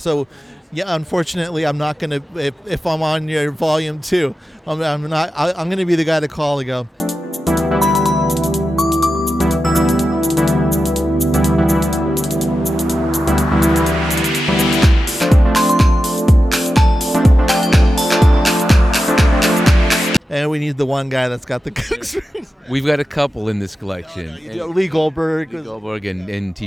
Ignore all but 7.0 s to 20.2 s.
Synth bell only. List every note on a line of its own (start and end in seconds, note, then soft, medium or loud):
7.82 7.90 B5 medium
7.95 8.02 B5 medium
8.06 8.28 B5 medium
8.78 9.00 D6 medium
9.03 9.25 D6 medium
9.65 9.71 E6 medium
9.75 9.84 E6 medium
15.56 15.65 C6 medium
15.69 15.76 C6 medium
15.80 16.02 C6 medium
16.77 16.99 A5 medium
17.49 17.58 G5 medium
17.63 17.70 G5 medium
17.98 18.46 A5 medium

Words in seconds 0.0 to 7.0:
So yeah, unfortunately, I'm not gonna if, if I'm on your volume two, I'm, I'm not. I, I'm gonna be the guy to call and go.